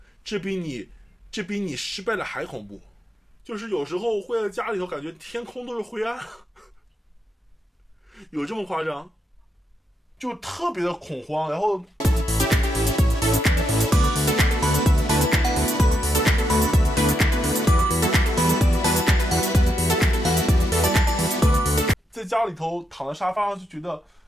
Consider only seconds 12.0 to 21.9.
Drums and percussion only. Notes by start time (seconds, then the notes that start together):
12.05 kick, closed hi-hat, cabasa
12.16 closed hi-hat, cabasa
12.28 open hi-hat
12.40 closed hi-hat, cabasa
12.51 kick, clap, closed hi-hat, cabasa
12.63 closed hi-hat, cabasa
12.75 open hi-hat
12.87 closed hi-hat, cabasa
12.98 kick, closed hi-hat, cabasa
13.10 closed hi-hat, cabasa
13.22 open hi-hat
13.34 closed hi-hat, cabasa
13.45 kick, clap, closed hi-hat, cabasa
13.57 closed hi-hat, cabasa
13.69 open hi-hat
13.81 closed hi-hat, cabasa
13.92 kick, closed hi-hat, crash, cabasa
14.04 closed hi-hat, cabasa
14.16 open hi-hat
14.27 closed hi-hat, cabasa
14.39 kick, clap, closed hi-hat, cabasa
14.51 closed hi-hat, cabasa
14.63 open hi-hat
14.74 closed hi-hat, cabasa
14.86 kick, closed hi-hat, cabasa
14.98 closed hi-hat, cabasa
15.09 open hi-hat
15.21 closed hi-hat, cabasa
15.33 kick, clap, closed hi-hat, cabasa
15.45 closed hi-hat, cabasa
15.56 open hi-hat
15.68 closed hi-hat, cabasa
15.80 kick, closed hi-hat, cabasa
15.91 closed hi-hat, cabasa
16.03 open hi-hat
16.15 closed hi-hat, cabasa
16.26 kick, clap, closed hi-hat, cabasa
16.38 closed hi-hat, cabasa
16.50 open hi-hat
16.62 closed hi-hat, cabasa
16.73 kick, closed hi-hat, cabasa
16.85 closed hi-hat, cabasa
16.97 open hi-hat
17.09 closed hi-hat, cabasa
17.20 kick, clap, closed hi-hat, cabasa
17.32 closed hi-hat, cabasa
17.44 open hi-hat
17.56 closed hi-hat, cabasa
17.67 kick, closed hi-hat, cabasa
17.79 closed hi-hat, cabasa
17.91 open hi-hat
18.02 closed hi-hat, cabasa
18.14 kick, clap, closed hi-hat, cabasa
18.26 closed hi-hat, cabasa
18.38 open hi-hat
18.49 closed hi-hat, cabasa
18.61 kick, closed hi-hat, cabasa
18.73 closed hi-hat, cabasa
18.84 open hi-hat
18.96 closed hi-hat, cabasa
19.08 kick, clap, closed hi-hat, cabasa
19.20 closed hi-hat, cabasa
19.31 open hi-hat
19.43 closed hi-hat, cabasa
19.55 kick, closed hi-hat, cabasa
19.66 closed hi-hat, cabasa
19.78 open hi-hat
19.90 closed hi-hat, cabasa
20.02 kick, clap, closed hi-hat, cabasa
20.13 closed hi-hat, cabasa
20.25 open hi-hat
20.37 closed hi-hat, cabasa
20.48 kick, closed hi-hat, cabasa
20.60 closed hi-hat, cabasa
20.72 open hi-hat
20.84 closed hi-hat, cabasa
20.95 kick, clap, closed hi-hat, cabasa
21.07 closed hi-hat, cabasa
21.19 open hi-hat
21.31 closed hi-hat, cabasa
21.42 kick, closed hi-hat, cabasa
21.54 closed hi-hat, cabasa
21.66 open hi-hat
21.78 closed hi-hat, cabasa
21.89 kick, clap, closed hi-hat, cabasa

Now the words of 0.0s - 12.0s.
这比你这比你失败了还恐怖。就是有时候会在家里头感觉天空都是灰暗，有这么夸张？就特别的恐慌，然后